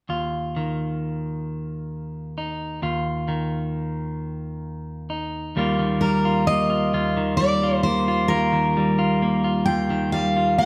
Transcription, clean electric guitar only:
0.09 2.82 D#2 soft
0.09 2.37 F4 soft
0.56 3.27 D#3 soft
2.38 2.83 D#4 soft
2.82 5.55 D#2 medium
2.82 5.10 F4 soft
3.28 5.55 D#3 soft
5.10 5.58 D#4 soft
5.56 6.93 D#2 medium
5.56 5.78 D#3 soft
5.56 6.02 G3 soft
5.56 6.47 A#3 soft
5.56 6.25 F4 soft
5.79 7.16 D#3 soft
6.02 7.39 G3 soft
6.25 6.70 F4 soft
6.48 7.85 A#3 soft
6.70 6.94 F4 soft
6.93 8.28 D#2 medium
6.93 7.63 F4 medium
7.17 8.51 D#3 soft
7.40 8.76 G3 soft
7.63 8.08 F4 soft
7.85 9.22 A#3 soft
8.08 8.30 F4 medium
8.29 9.66 D#2 medium
8.29 8.98 F4 medium
8.53 9.89 D#3 soft
8.77 10.13 G3 soft
8.99 9.44 F4 medium
9.22 10.59 A#3 soft
9.44 9.68 F4 soft
9.67 10.65 D#2 medium
9.67 10.36 F4 soft
9.90 10.65 D#3 medium
10.14 10.65 G3 soft
10.37 10.65 F4 soft
10.60 10.65 A#3 soft

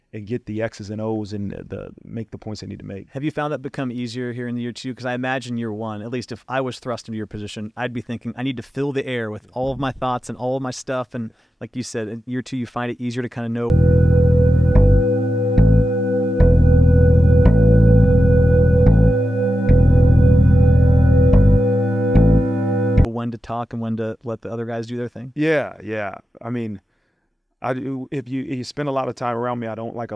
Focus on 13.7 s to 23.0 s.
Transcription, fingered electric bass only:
13.70 14.72 E1 medium
14.75 14.96 G1 medium
15.58 15.78 A1 medium
16.40 17.41 E1 medium
17.45 18.04 A1 loud
18.04 18.83 E1 medium
18.86 19.07 A1 medium
19.69 21.30 E1 medium
21.33 21.53 G1 loud
22.15 22.36 A1 loud
22.97 23.05 E1 loud

